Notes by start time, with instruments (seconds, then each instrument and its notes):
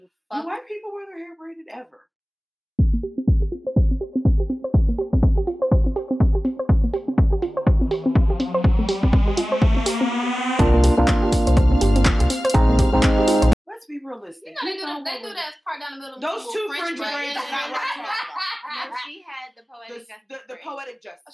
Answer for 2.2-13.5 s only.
2.79 synth arpeggio sound C4, kick
2.93 synth arpeggio sound A#3
3.03 synth arpeggio sound G4, open hi-hat
3.18 synth arpeggio sound C4
3.28 synth arpeggio sound C4, kick
3.42 synth arpeggio sound G4
3.52 synth arpeggio sound F4, open hi-hat
3.67 synth arpeggio sound C5
3.76 synth arpeggio sound C5, kick
3.91 synth arpeggio sound C4
4.01 synth arpeggio sound G4, open hi-hat
4.15 synth arpeggio sound C4
4.25 synth arpeggio sound C4, kick
4.40 synth arpeggio sound G4
4.50 synth arpeggio sound C4, open hi-hat
4.64 synth arpeggio sound C5
4.74 synth arpeggio sound C4, kick
4.89 synth arpeggio sound A#3
4.98 synth arpeggio sound G4, open hi-hat
5.13 synth arpeggio sound C4, kick
5.23 synth arpeggio sound C4, kick
5.37 synth arpeggio sound G4
5.47 synth arpeggio sound F4, open hi-hat
5.62 synth arpeggio sound C5
5.72 synth arpeggio sound C5, kick
5.86 synth arpeggio sound C4
5.96 synth arpeggio sound G4, open hi-hat
6.11 synth arpeggio sound C4
6.20 synth arpeggio sound C4, kick, open hi-hat
6.35 synth arpeggio sound G4
6.45 synth arpeggio sound C4, open hi-hat
6.59 synth arpeggio sound C5
6.69 synth arpeggio sound C4, kick, riser
6.84 synth arpeggio sound A#3
6.93 synth arpeggio sound G4, open hi-hat
7.08 synth arpeggio sound C4
7.18 synth arpeggio sound C4, kick
7.32 synth arpeggio sound G4
7.42 synth arpeggio sound F4, open hi-hat
7.57 synth arpeggio sound C5
7.67 synth arpeggio sound C5, kick
7.81 synth arpeggio sound C4
7.91 synth arpeggio sound G4, open hi-hat
8.06 synth arpeggio sound C4
8.15 synth arpeggio sound C4, kick
8.30 synth arpeggio sound G4
8.40 synth arpeggio sound C4, open hi-hat
8.54 synth arpeggio sound C5
8.64 synth arpeggio sound C4, kick
8.79 synth arpeggio sound A3
8.89 synth arpeggio sound G4, open hi-hat
9.03 synth arpeggio sound C4, kick
9.13 synth arpeggio sound C4, kick
9.28 synth arpeggio sound G4
9.37 synth arpeggio sound F4, open hi-hat
9.52 synth arpeggio sound C5
9.62 synth arpeggio sound C5, kick
9.76 synth arpeggio sound C4
9.86 synth arpeggio sound G4, open hi-hat
10.01 synth arpeggio sound C4
10.59 sub bass C2, synth stab A#3 D4 F4, synth arpeggio sound C4, violin section F5 F6, kick, closed hi-hat
10.74 synth arpeggio sound A#3
10.84 synth arpeggio sound G4, open hi-hat
10.97 sub bass C2, synth stab A#3 D4 F4, synth arpeggio sound C4
11.08 synth arpeggio sound C4, kick, clap, closed hi-hat
11.23 synth arpeggio sound G4
11.32 synth arpeggio sound F4, kick, open hi-hat
11.47 sub bass C2, synth arpeggio sound C5, closed hi-hat
11.57 synth arpeggio sound C5, kick, closed hi-hat
11.71 synth arpeggio sound C4
11.81 sub bass G1, synth arpeggio sound G4, open hi-hat
11.96 synth arpeggio sound C4, closed hi-hat
12.05 synth arpeggio sound C4, kick, clap, closed hi-hat
12.20 sub bass C2, synth arpeggio sound G4, closed hi-hat
12.30 synth arpeggio sound C4, open hi-hat
12.45 synth arpeggio sound C5, closed hi-hat
12.50 closed hi-hat
12.54 sub bass A#1, synth stab G#3 C4 D#4, synth arpeggio sound C4, kick, closed hi-hat
12.69 synth arpeggio sound A#3
12.79 synth arpeggio sound G4, kick, open hi-hat
12.93 sub bass A#1, synth stab G#3 C4 D#4, synth arpeggio sound C4
13.03 synth arpeggio sound C4, kick, clap, closed hi-hat
13.18 synth arpeggio sound G4
13.27 synth arpeggio sound F4, open hi-hat
13.42 sub bass A#1, synth arpeggio sound C5, closed hi-hat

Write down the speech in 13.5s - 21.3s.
Let's be realistic. You know they do You that. They do we- that part down the middle. Those two French French braids is not what I'm talking No, she had the poetic The, justice the, the braids. poetic Oh, justice.